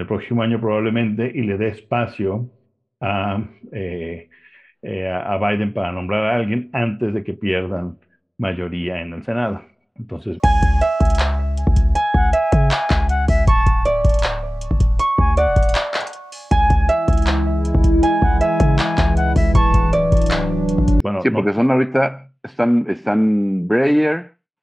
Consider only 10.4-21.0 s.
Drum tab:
CC |x-----------------------------------------------------------------------------------------------|------------------------------------------------------------------------------------------------|------------------------------------------------------------------------------------------------|------------------------------------------------------------------------------------------------|
HH |x-----------x-----------x-----------x--x--x--x--x-----------------------x-----------x-----------|x-----------------------x-----------x-----------x-----------x-----------x-----------o-----------|x-----------x-----------x-----------x--x--x--x--x-----------------------x-----------x-----------|x-----------------------x-----------x---x---x---x-----------x---x---x---x-----------o-----------|
CP |------------------------------------------------x-----------------------------------------------|------------------------------------------------x-----------x-----------------------------------|------------------------------------------------x-----------------------------------------------|------------------------------------------------x-----------x-----------------------------------|
BD |o-----------o-----------------------o-----------------------------------------o-----o-----------|------------o-----------------------o-----------------------o-----------------------o-----------|o-----------o-----------------------o-----------------------------------------o-----o-----------|------------o-----------------------o-----------------------------------------------------------|

CC |------------------------------------------------------------------------------------------------|------------------------------------------------------------------------------------------------|------------------------------------------------------------------------------------------------|
HH |x-----------x-----------x-----------x--x--x--x--x-----------------------x-----------x-----------|x-----------------------x-----------x-----------x-----------x-----------x-----------o-----------|x-----------x-----------x-----------x--x--x--x--x-----------------------x-----------x-----------|
CP |------------------------------------------------x-----------------------------------------------|------------------------------------------------x-----------x-----------------------------------|------------------------------------------------x-----------------------------------------------|
BD |o-----------o-----------------------o-----------------------------------------o-----o-----------|------------o-----------------------o-----------------------o-----------------------o-----------|o-----------o-----------------------o-----------------------------------------o-----o-----------|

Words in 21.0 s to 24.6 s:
bueno. Sí, porque son ahorita, están, están Breyer,